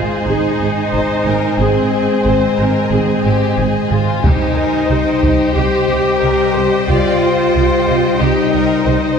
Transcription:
Already playing: french horn section G#3 C5, cello section F4, violin section G#4 D#5 G#5, viola section C5
0.26 double bass section G#1, cello section D#4, viola section G#4
0.61 double bass section G#1, viola section G#4
0.91 double bass section G#1, viola section G#4, violin section C5
1.25 double bass section G#1, viola section G#4, violin section A#4
1.58 double bass section G#1, cello section C4, violin section G#4, viola section G#4
2.25 double bass section G#1, viola section G#4, violin section C5
2.58 double bass section G#1, viola section G#4, violin section A#4
2.91 double bass section G#1, cello section C4, viola section G#4, violin section G#4
3.24 double bass section G#1, viola section G#3, violin section G4
3.57 double bass section G#1, viola section G#4, violin section G#4
3.90 double bass section G#1, violin section F4, viola section G#4
4.23 double bass section C2, french horn section G3 C5, viola section G3 C5, cello section D#4, violin section G4 D#5, taiko
4.55 violin section A#4
4.88 double bass section C2, viola section G4, violin section C5 G5
5.21 double bass section C2, violin section G4, viola section G4, taiko
5.55 double bass section C2, viola section G4, cello section G4
5.89 double bass section C2, viola section G4
6.20 double bass section C2, viola section G4, violin section A#4
6.53 double bass section C2, viola section G4, violin section C5
6.88 double bass section C2, cello section F4, viola section G4, violin section D5
7.21 violin section C5
7.55 double bass section C2, viola section G4
7.87 double bass section C2, viola section G4
8.19 double bass section C2, cello section D#4, violin section G4, viola section G4
8.52 double bass section C2, viola section G4, violin section A#4
8.86 double bass section C2, viola section G4, violin section C5

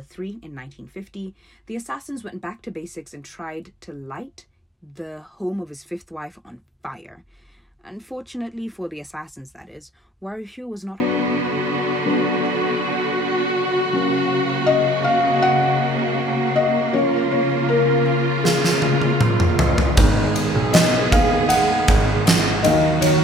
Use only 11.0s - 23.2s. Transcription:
Already playing: string section D3 B3 F#4, felt piano F#3 B3 D4 C#5
12.06 felt piano F#3 B3 D4
13.93 string section C#3 A#3, felt piano F#3 A#3 C#4
14.66 felt piano D#5
15.04 felt piano F5
15.42 felt piano F#5
16.56 felt piano D#5
16.92 string section C#3 F4, felt piano F3 A#3 C#4 C#5
17.31 felt piano C#5
17.69 felt piano A#4
18.44 felt piano G#4, snare
18.64 snare
18.82 high tom
19.02 high tom
19.21 mid tom
19.40 mid tom
19.59 floor tom
19.78 floor tom
19.97 grand piano G#1, steel-string acoustic guitar G#2, string section D#3 B3 G#4, felt piano G#3 B3 D#4, kick, ride
20.36 steel-string acoustic guitar D#4, ride
20.56 grand piano B1
20.73 steel-string acoustic guitar B3, felt piano D#5, snare, ride
21.12 grand piano D#2, felt piano G#3 B3 D#4 F5, steel-string acoustic guitar G#4, kick, ride
21.49 steel-string acoustic guitar G#3, felt piano F#5, ride
21.88 grand piano G#1, steel-string acoustic guitar D#4, kick, ride
22.26 steel-string acoustic guitar B3, snare, ride
22.63 grand piano D#2, string section A#2 F#4, steel-string acoustic guitar D#3, felt piano F#3 A#3 D#4 D#5, ride
23.01 steel-string acoustic guitar D#3, felt piano C#5, ride

